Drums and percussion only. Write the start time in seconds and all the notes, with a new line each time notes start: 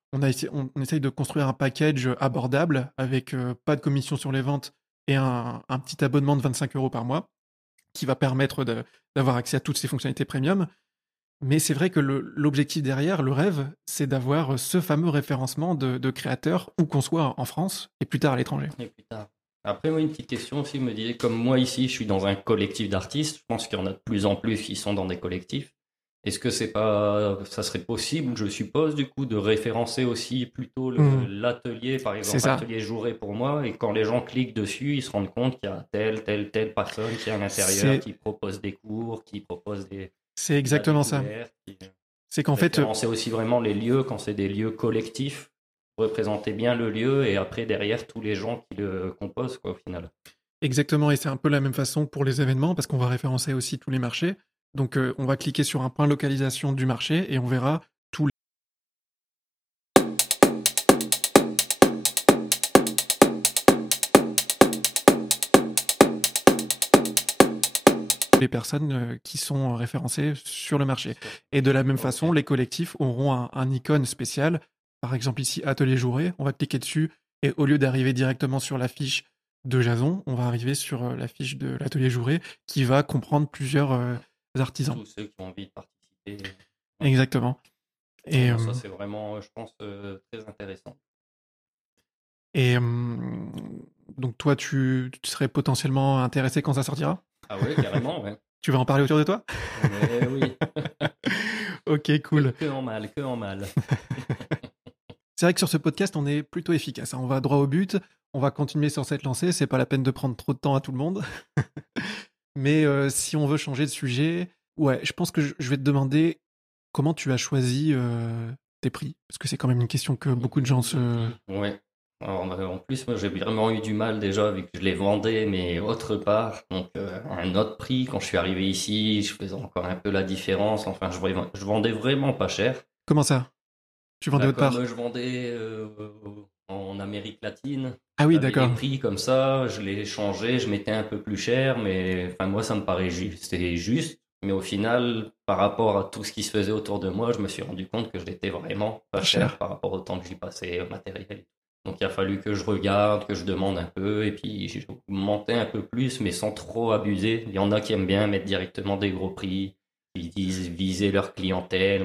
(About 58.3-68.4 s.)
59.96 kick, closed hi-hat
60.19 closed hi-hat
60.31 closed hi-hat
60.43 kick, closed hi-hat
60.66 closed hi-hat
60.77 closed hi-hat
60.89 kick, closed hi-hat
61.01 closed hi-hat
61.12 closed hi-hat
61.24 closed hi-hat
61.36 kick, closed hi-hat
61.59 closed hi-hat
61.71 closed hi-hat
61.82 kick, closed hi-hat
62.05 closed hi-hat
62.17 closed hi-hat
62.29 kick, closed hi-hat
62.52 closed hi-hat
62.63 closed hi-hat
62.75 kick, closed hi-hat
62.87 closed hi-hat
62.98 closed hi-hat
63.10 closed hi-hat
63.22 kick, closed hi-hat
63.45 closed hi-hat
63.57 closed hi-hat
63.68 kick, closed hi-hat
63.91 closed hi-hat
64.03 closed hi-hat
64.15 kick, closed hi-hat
64.38 closed hi-hat
64.50 closed hi-hat
64.61 kick, closed hi-hat
64.73 closed hi-hat
64.84 closed hi-hat
64.96 closed hi-hat
65.08 kick, closed hi-hat
65.31 closed hi-hat
65.43 closed hi-hat
65.54 kick, closed hi-hat
65.77 closed hi-hat
65.89 closed hi-hat
66.01 kick, closed hi-hat
66.24 closed hi-hat
66.36 closed hi-hat
66.47 kick, closed hi-hat
66.59 closed hi-hat
66.70 closed hi-hat
66.82 closed hi-hat
66.94 kick, closed hi-hat
67.05 closed hi-hat
67.17 closed hi-hat
67.29 closed hi-hat
67.40 kick, closed hi-hat
67.63 closed hi-hat
67.75 closed hi-hat
67.87 kick, closed hi-hat
68.10 closed hi-hat
68.22 closed hi-hat
68.33 kick, closed hi-hat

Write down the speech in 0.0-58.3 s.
on a essayé, on, on essaye de construire un package abordable avec euh, pas de commission sur les ventes et un, un petit abonnement de 25 euros par mois qui va permettre d'avoir accès à toutes ces fonctionnalités premium. Mais c'est vrai que l'objectif derrière, le rêve, c'est d'avoir ce fameux référencement de, créateurs, où qu'on soit en France et plus tard à l'étranger. Après, moi, une petite question aussi, me disait, comme moi ici, je suis dans un collectif d'artistes, je pense qu'il y en a de plus en plus qui sont dans des collectifs. Est-ce que c'est pas, ça serait possible, je suppose, du coup, de référencer aussi plutôt hmm. l'atelier, par exemple, l'atelier joueré pour moi, et quand les gens cliquent dessus, ils se rendent compte qu'il y a telle, telle, telle personne qui est à l'intérieur, qui propose des cours, qui propose des. C'est exactement ça. C'est qu'en fait. C'est aussi vraiment les lieux, quand c'est des lieux collectifs, représenter bien le lieu et après derrière tous les gens qui le composent, quoi, au final. Exactement, et c'est un peu la même façon pour les événements, parce qu'on va référencer aussi tous les marchés. Donc euh, on va cliquer sur un point localisation du marché et on verra toutes